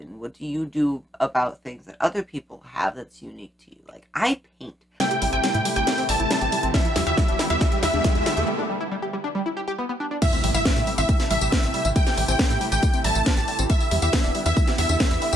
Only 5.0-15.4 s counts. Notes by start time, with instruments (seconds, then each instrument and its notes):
Already playing: riser
5.00 synth arpeggio sound G3, synth pluck G5, supersaw synth G5, snare, closed hi-hat
5.11 synth arpeggio sound G4, closed hi-hat
5.22 analog synth bass A1, synth arpeggio sound G3, open hi-hat
5.33 analog synth bass A1, synth arpeggio sound C4, supersaw synth G5, synth pluck G5, closed hi-hat
5.44 synth arpeggio sound G3, snare, closed hi-hat
5.54 analog synth bass A2, synth arpeggio sound E4, closed hi-hat
5.65 synth arpeggio sound G3, open hi-hat
5.76 analog synth bass A1, synth arpeggio sound G4, synth pluck G5, supersaw synth G5, closed hi-hat
5.87 synth arpeggio sound G3, snare, closed hi-hat
5.98 synth arpeggio sound C4, open hi-hat
6.09 analog synth bass A1, synth arpeggio sound G3, supersaw synth A5, synth pluck A5, open hi-hat
6.20 analog synth bass A1, synth arpeggio sound E4, closed hi-hat
6.31 synth arpeggio sound G3, snare, closed hi-hat
6.41 analog synth bass A1, synth arpeggio sound G4, closed hi-hat
6.52 synth arpeggio sound G3, open hi-hat
6.63 analog synth bass A1, synth arpeggio sound C4, closed hi-hat
6.74 synth arpeggio sound G3, synth pluck E5, supersaw synth E5, kick, snare, closed hi-hat
6.85 synth arpeggio sound E4, closed hi-hat
6.96 analog synth bass E2, synth arpeggio sound G3, snare, open hi-hat
7.07 analog synth bass E2, synth arpeggio sound G4, synth pluck E5, supersaw synth E5, closed hi-hat
7.18 synth arpeggio sound G3, kick, snare, closed hi-hat
7.28 analog synth bass E1, synth arpeggio sound D4, closed hi-hat
7.39 synth arpeggio sound G3, snare, open hi-hat
7.50 analog synth bass E2, synth arpeggio sound E4, synth pluck E5, supersaw synth E5, closed hi-hat
7.61 synth arpeggio sound G3, kick, snare, closed hi-hat
7.72 synth arpeggio sound G4, closed hi-hat
7.83 analog synth bass E2, synth arpeggio sound G3, synth pluck E5, supersaw synth E5, snare, open hi-hat
7.94 analog synth bass E2, synth arpeggio sound D4, closed hi-hat
8.04 synth arpeggio sound G3, kick, snare, closed hi-hat
8.15 analog synth bass E2, synth arpeggio sound E4, closed hi-hat
8.26 synth arpeggio sound G3, snare, open hi-hat
8.37 analog synth bass E2, synth arpeggio sound G4, closed hi-hat
8.48 synth arpeggio sound G3
8.59 synth arpeggio sound D4
8.70 synth arpeggio sound G3
8.81 synth arpeggio sound E4
8.91 synth arpeggio sound G3
9.02 synth arpeggio sound G4
9.13 synth arpeggio sound G3
9.24 synth arpeggio sound D4
9.35 synth arpeggio sound G3
9.46 synth arpeggio sound E4
9.57 synth arpeggio sound G4
9.68 synth arpeggio sound G4
9.78 synth arpeggio sound B3
9.89 synth arpeggio sound B3
10.00 synth arpeggio sound D4
10.11 synth arpeggio sound D4
10.22 synth arpeggio sound G3, supersaw synth E5, synth pluck E5, kick, closed hi-hat, tambourine, crash, impact
10.33 synth arpeggio sound C4, closed hi-hat, tambourine
10.44 analog synth bass A1, synth arpeggio sound G3, open hi-hat
10.54 analog synth bass A1, synth arpeggio sound E4, synth pluck E5, supersaw synth E5, closed hi-hat, tambourine
10.65 synth arpeggio sound G3, kick, snare, closed hi-hat, tambourine
10.76 analog synth bass A2, synth arpeggio sound G4, closed hi-hat, tambourine
10.87 synth arpeggio sound G3, open hi-hat
10.98 analog synth bass A1, synth arpeggio sound C4, synth pluck E5, supersaw synth E5, closed hi-hat, tambourine
11.09 synth arpeggio sound G3, kick, closed hi-hat, tambourine
11.20 synth arpeggio sound E4, snare, closed hi-hat, tambourine
11.30 analog synth bass A1, synth arpeggio sound G3, synth pluck E5, supersaw synth E5, open hi-hat
11.41 analog synth bass A1, synth arpeggio sound G4, closed hi-hat, tambourine
11.52 synth arpeggio sound G3, kick, snare, closed hi-hat, tambourine
11.63 analog synth bass A1, synth arpeggio sound C4, closed hi-hat, tambourine
11.74 synth arpeggio sound G3, open hi-hat
11.85 analog synth bass A1, synth arpeggio sound E4, closed hi-hat, tambourine
11.96 synth arpeggio sound G3, synth pluck G5, supersaw synth G5, kick, closed hi-hat, tambourine
12.07 synth arpeggio sound G4, snare, closed hi-hat, tambourine
12.17 analog synth bass A1, synth arpeggio sound G3, open hi-hat
12.28 analog synth bass A1, synth arpeggio sound C4, synth pluck G5, supersaw synth G5, closed hi-hat, tambourine
12.39 synth arpeggio sound G3, kick, snare, closed hi-hat, tambourine
12.50 analog synth bass A2, synth arpeggio sound E4, closed hi-hat, tambourine
12.61 synth arpeggio sound G3, open hi-hat
12.72 analog synth bass A1, synth arpeggio sound G4, synth pluck G5, supersaw synth G5, closed hi-hat, tambourine
12.83 synth arpeggio sound G3, kick, closed hi-hat, tambourine
12.94 synth arpeggio sound C4, closed hi-hat, tambourine
13.04 analog synth bass A1, synth arpeggio sound G3, synth pluck A5, supersaw synth A5, open hi-hat
13.15 analog synth bass A1, synth arpeggio sound E4, closed hi-hat, tambourine
13.26 synth arpeggio sound G3, kick, snare, closed hi-hat, tambourine
13.37 analog synth bass A1, synth arpeggio sound G4, closed hi-hat, tambourine
13.48 synth arpeggio sound G3, open hi-hat
13.59 analog synth bass A1, synth arpeggio sound C4, closed hi-hat, tambourine
13.70 synth arpeggio sound G3, synth pluck E5, supersaw synth E5, kick, closed hi-hat, tambourine
13.80 synth arpeggio sound E4, closed hi-hat, tambourine
13.91 analog synth bass E2, synth arpeggio sound G3, open hi-hat
14.02 analog synth bass E2, synth arpeggio sound G4, synth pluck E5, supersaw synth E5, closed hi-hat, tambourine
14.13 synth arpeggio sound G3, kick, snare, closed hi-hat, tambourine
14.24 analog synth bass E1, synth arpeggio sound D4, closed hi-hat, tambourine
14.35 synth arpeggio sound G3, open hi-hat
14.46 analog synth bass E2, synth arpeggio sound E4, synth pluck E5, supersaw synth E5, closed hi-hat, tambourine
14.57 synth arpeggio sound G3, kick, closed hi-hat, tambourine
14.67 synth arpeggio sound G4, snare, closed hi-hat, tambourine
14.78 analog synth bass E2, synth arpeggio sound G3, synth pluck E5, supersaw synth E5, open hi-hat
14.89 analog synth bass E2, synth arpeggio sound D4, closed hi-hat, tambourine
15.00 synth arpeggio sound G3, kick, snare, closed hi-hat, tambourine
15.11 analog synth bass E2, synth arpeggio sound E4, closed hi-hat, tambourine
15.22 synth arpeggio sound G3, open hi-hat
15.33 closed hi-hat, tambourine